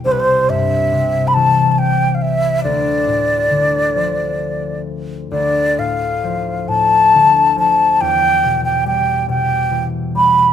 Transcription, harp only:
X:1
M:6/8
L:1/8
Q:3/8=46
K:Ddor
V:1 name="Harp" clef=bass
C,, G,, C, E,3 | D,, A,, D, F,3 | D,, A,, F, A,, D, F, | E,, B,, G, B,, E, G, |]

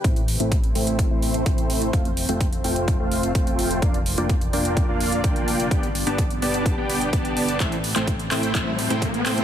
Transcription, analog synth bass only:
X:1
M:4/4
L:1/16
Q:1/4=127
K:Am
V:1 name="Analog synth bass" clef=bass
A,,,3 A,,,3 A,,,3 A,,,3 A,,,4 | F,,,3 F,,,3 F,,,3 F,,,3 F,,,4 | F,,,3 F,,,3 F,,,3 F,,,3 F,,,4 | G,,,3 G,,,3 G,,,3 G,,,3 G,,,4 |
A,,,3 A,,,3 A,,,2 A,,,3 A,,3 A,,2 |]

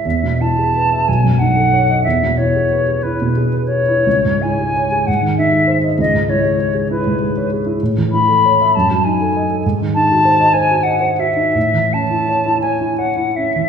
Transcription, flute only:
X:1
M:6/8
L:1/8
Q:3/8=62
K:E
V:1 name="Flute"
e a2 g f2 | e c2 B2 c- | c g2 f e z | d c2 B2 z |
[K:Alyd] z b2 a g2 | z a2 g f e- | e a2 g f e |]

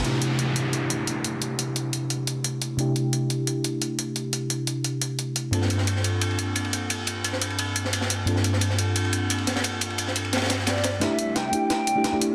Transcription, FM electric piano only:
X:1
M:4/4
L:1/16
Q:1/4=175
K:Gdor
V:1 name="FM electric piano"
[C,A,DEG]16- | [C,A,DEG]16 | [C,A,DEG]16- | [C,A,DEG]16 |
[G,,B,CDFA]16- | [G,,B,CDFA]16 | [G,,B,CDFA]16- | [G,,B,CDFA]16 |
[A,DEG]6 [A,DEG]4- [A,DEG] [A,DEG]2 [A,DEG]3 |]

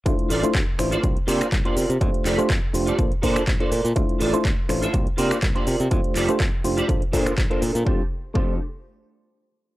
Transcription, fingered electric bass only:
X:1
M:4/4
L:1/16
Q:"Swing 16ths" 1/4=123
K:F
V:1 name="Fingered electric bass" clef=bass
D,, z A,,, z D,, z A,,, z C,, z C, z C,, z C, C, | F,, z F,,, z F,, z F,,, z B,,, z B,, z B,,, z B,, B,, | D,, z A,,, z D,, z A,,, z C,, z C, z C,, z C, C, | F,, z F,,, z F,, z F,,, z B,,, z B,, z B,,, z B,, B,, |
F,, z3 F,,2 z8 z2 |]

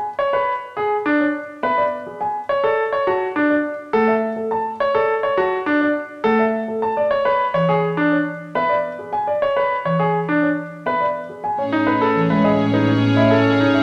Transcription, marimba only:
X:1
M:4/4
L:1/16
Q:1/4=104
K:Emix
V:1 name="Marimba"
z8 z3 B, z4 | z8 z3 A, z4 | z8 z3 A, z4 | z4 E, z6 B, z4 |
z4 E, z6 B, z4 | [K:Alyd] z4 E, G, z4 B, A, z4 |]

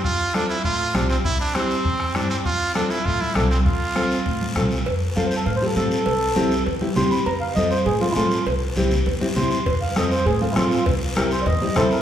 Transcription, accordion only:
X:1
M:4/4
L:1/8
Q:1/4=200
K:F
V:1 name="Accordion"
z8 | z8 | z8 | z8 |
z2 (3f c A (3f c A A2- | A4 z2 c' =b | b f _e c _A F [=EF]2 | z6 c' c' |
c' f _e c _A F [=EF]2 | z2 B c [d_e]2 c B |]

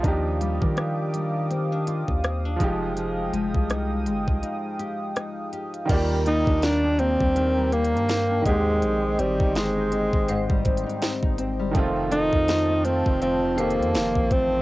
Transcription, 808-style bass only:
X:1
M:4/4
L:1/16
Q:"Swing 16ths" 1/4=82
K:Eb
V:1 name="808-style bass" clef=bass
E,,3 E,8 E,,3 F,,,2- | F,,,2 F,,, C,,3 G,,, C,, z8 | E,,3 E,,4 E,,4 G,,3 E,,2 | B,,,2 A,,, G,,,4 A,,,2 A,,,2 z2 A,,,2 G,,, |
F,,,3 F,,4 F,,,4 F,, F,,, =A,,,3 |]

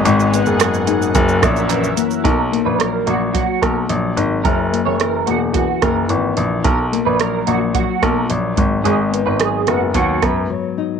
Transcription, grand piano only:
X:1
M:4/4
L:1/16
Q:1/4=109
K:B
V:1 name="Grand piano" clef=bass
G,,,3 F,,,4- F,,, F,,,2 A,,,4 z2 | B,,,3 A,,,3 A,,,3 z B,,,2 A,,,2 G,,,2 | F,,,3 F,,,3 E,,,3 z F,,,2 G,,,2 A,,,2 | B,,,3 A,,,3 A,,,3 z B,,,2 A,,,2 G,,,2 |
G,,,3 G,,,3 F,,,2 D,,2 F,,2 z4 |]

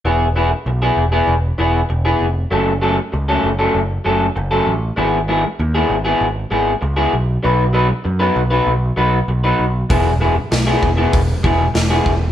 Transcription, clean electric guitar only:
X:1
M:4/4
L:1/16
Q:1/4=98
K:E
V:1 name="Clean electric guitar"
[E,B,EG] z [E,B,EG] z2 [E,B,EG] z [E,B,EG] z2 [E,B,EG] z2 [E,B,EG] z2 | [F,A,CA] z [F,A,CA] z2 [F,A,CA] z [F,A,CA] z2 [F,A,CA] z2 [F,A,CA] z2 | [G,B,EG] z [G,B,EG] z2 [G,B,EG] z [G,B,EG] z2 [G,B,EG] z2 [G,B,EG] z2 | [F,B,DB] z [F,B,DB] z2 [F,B,DB] z [F,B,DB] z2 [F,B,DB] z2 [F,B,DB] z2 |
[G,B,EG] z [G,B,EG] z2 [G,B,EG] z [G,B,EG] z2 [G,B,EG] z2 [G,B,EG] z2 |]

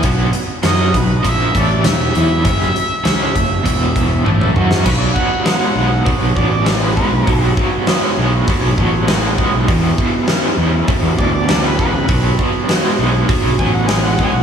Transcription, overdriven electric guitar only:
X:1
M:4/4
L:1/8
Q:1/4=100
K:E
V:1 name="Overdriven electric guitar" clef=bass
[B,,F,B,] z [F,CF] [B,,F,] [^A,,^E,^A,] [=A,,=E,=A,] [E,,B,,] [E,B,E] | [F,,C,F,] z [C,G,C] [F,,C,] [E,,B,,E,]2 [A,,E,A,] [F,CF] | [B,,F,] [B,,F,] [B,,G,] [B,,G,] [B,,F,] [B,,F,] [B,,G,] [B,,G,] | [B,,F,] [B,,F,] [B,,G,] [B,,G,] [B,,F,] [B,,F,] [B,,G,] [B,,G,] |
[E,,B,,] [E,,B,,] [E,,C,] [E,,C,] [E,,B,,] [E,,B,,] [E,,C,] [E,,C,] | [B,,F,] [B,,F,] [B,,G,] [B,,G,] [B,,F,] [B,,F,] [B,,G,] [B,,G,] |]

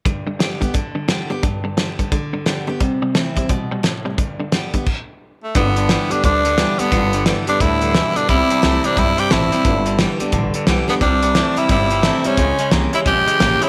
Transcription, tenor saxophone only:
X:1
M:4/4
L:1/8
Q:"Swing" 1/4=176
K:G
V:1 name="Tenor saxophone"
z8 | z8 | z8 | z6 z A, |
B,3 D D3 B,- | B,2 z D E3 D | E3 D E G E2- | E2 z4 z B, |
D3 E E3 ^C- | ^C2 z E G3 E |]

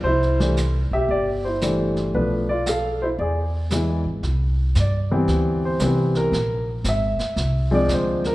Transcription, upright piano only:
X:1
M:4/4
L:1/8
Q:"Swing" 1/4=115
K:C
V:1 name="Upright piano"
[Ec]2 z [Ge] [Gd] [Ec]2 z | B [Fd] [Af] [Ec] [^Gd]3 z | z2 d3 c B _B- | _B z e3 d c B |]
V:2 name="Upright piano"
z [E,G,A,D] z4 [E,G,A,D]2 | [F,A,B,D] z4 z [E,^G,B,E] z | z3 [E,G,B,C]3 [E,G,B,C]2 | z4 z [F,_A,CD]3 |]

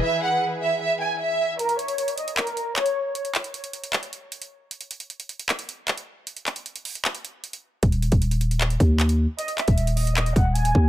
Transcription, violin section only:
X:1
M:4/4
L:1/8
Q:1/4=154
K:Fblyd
V:1 name="Violin section"
=e g z e e ^g e2 | B d2 e B2 d2 | z8 | z8 |
z8 | z8 | e f z e e g a z |]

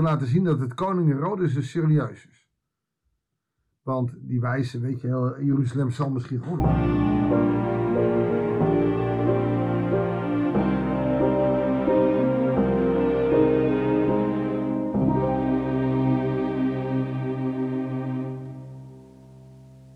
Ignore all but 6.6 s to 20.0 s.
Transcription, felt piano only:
X:1
M:3/4
L:1/8
Q:1/4=84
K:Cm
V:1 name="Felt piano"
B,,,2 [FBd]2 [FBd]2 | B,,,2 [FGd]2 [FGd]2 | C,,2 [EGc]2 [EGc]2 | C,,2 [EAc]2 [EAc]2 |
[C,,C,EGcg]6- | [C,,C,EGcg]6 |]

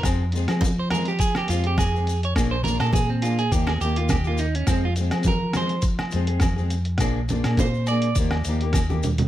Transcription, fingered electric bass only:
X:1
M:4/4
L:1/16
Q:"Swing 16ths" 1/4=104
K:Fm
V:1 name="Fingered electric bass" clef=bass
F,,3 F,6- F, F,,6 | B,,,3 B,,4- B,, E,,2 E,,6 | F,,3 F,6- F, F,,6 | B,,,3 B,,4- B,, E,,2 E,,6 |]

